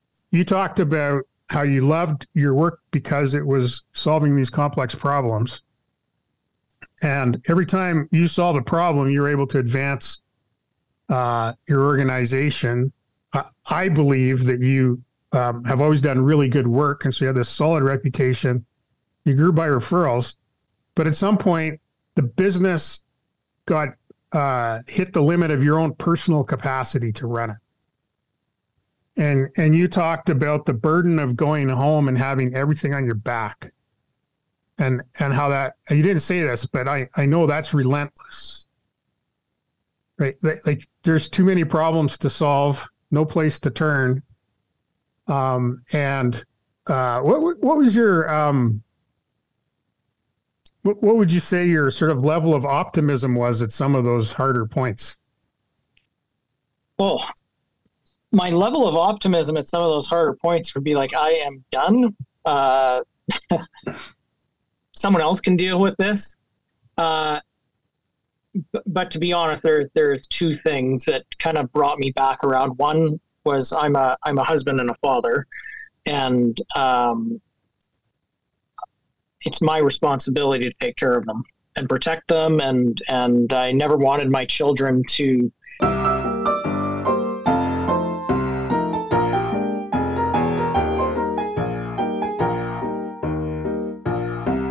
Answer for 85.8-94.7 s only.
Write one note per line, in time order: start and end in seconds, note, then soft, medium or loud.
85.82 86.17 C2 medium
85.82 86.17 C3 medium
85.82 86.04 E5 medium
85.82 86.03 E6 medium
86.05 86.43 E5 medium
86.05 86.44 E6 loud
86.24 86.46 G3 medium
86.24 86.46 A#3 medium
86.24 86.47 G4 medium
86.46 87.01 D5 medium
86.46 86.93 D6 loud
86.64 86.99 G1 medium
86.64 86.99 G2 medium
87.05 87.28 G3 medium
87.05 87.29 A#3 medium
87.05 87.29 G4 medium
87.05 87.44 C5 medium
87.05 87.38 C6 medium
87.46 87.81 F1 medium
87.46 87.81 F2 medium
87.46 87.85 A4 medium
87.46 87.85 F5 medium
87.46 87.85 A5 loud
87.88 88.10 F3 medium
87.88 88.10 A3 medium
87.88 88.11 D#4 medium
87.88 88.66 C5 medium
87.88 88.66 A5 medium
87.88 88.53 C6 loud
88.29 88.64 C2 medium
88.29 88.64 C3 medium
88.70 88.93 F3 medium
88.70 88.93 A3 medium
88.70 88.93 D#4 medium
88.70 88.91 A#4 medium
88.70 88.92 A#5 loud
88.93 89.10 A4 medium
88.93 89.11 A5 medium
89.11 89.46 A#1 medium
89.11 89.46 A#2 medium
89.11 89.32 A#4 medium
89.11 89.33 A#5 loud
89.33 89.89 G4 medium
89.33 89.80 G5 medium
89.52 89.74 G#3 medium
89.52 89.75 A#3 soft
89.52 89.75 D4 medium
89.92 90.28 F1 medium
89.92 90.28 F2 medium
89.92 90.14 G#4 medium
89.92 90.15 G#5 medium
90.16 90.33 A#4 medium
90.16 90.34 A#5 medium
90.34 90.67 E1 medium
90.34 90.67 E2 medium
90.34 90.56 G#4 medium
90.34 90.56 G#5 medium
90.58 90.75 A#4 medium
90.58 90.75 A#5 medium
90.74 91.10 D#1 medium
90.74 91.10 D#2 medium
90.74 90.97 G4 medium
90.74 90.97 G5 medium
90.98 91.16 C5 medium
90.98 91.16 C6 medium
91.15 91.38 G3 soft
91.15 91.39 A#3 soft
91.15 91.39 D#4 medium
91.15 91.37 A#4 soft
91.15 91.39 A#5 medium
91.38 91.95 G#4 medium
91.38 91.95 G#5 medium
91.56 91.92 A#1 medium
91.56 91.92 A#2 medium
91.98 92.21 G3 soft
91.98 92.21 A#3 soft
91.98 92.22 D#4 soft
91.98 92.20 G4 medium
91.98 92.21 G5 medium
92.22 92.39 G#4 medium
92.22 92.40 G#5 medium
92.39 92.75 A#1 medium
92.39 92.75 A#2 medium
92.39 94.70 A#4 medium
92.39 94.70 G5 medium
92.39 94.38 A#5 medium
92.81 93.04 G3 soft
92.81 93.05 A#3 soft
92.81 93.05 D#4 soft
93.23 93.58 D#2 medium
93.23 93.58 D#3 medium
93.64 93.87 G3 soft
93.64 93.87 A#3 soft
93.64 93.87 D#4 medium
94.06 94.41 A#1 medium
94.06 94.41 A#2 medium
94.47 94.70 C2 medium
94.47 94.70 C3 medium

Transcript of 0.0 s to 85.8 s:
you talked about how you loved your work because it was solving these complex problems. And every time you solved a problem, you were able to advance uh, your organization. I, I believe that you um, have always done really good work. And so you have this solid reputation. You grew by referrals. But at some point, the business got uh, hit the limit of your own personal capacity to run it. And and you talked about the burden of going home and having everything on your back. And and how that you didn't say this, but I, I know that's relentless right? Like there's too many problems to solve, no place to turn. Um, and uh, what what was your um, what, what would you say your sort of level of optimism was at some of those harder points? Well, my level of optimism at some of those harder points would be like, I am done. Uh, someone else can deal with this. Uh, but, to be honest, there there's two things that kind of brought me back around. One was I'm a I'm a husband and a father, and um, it's my responsibility to take care of them and protect them. And and I never wanted my children to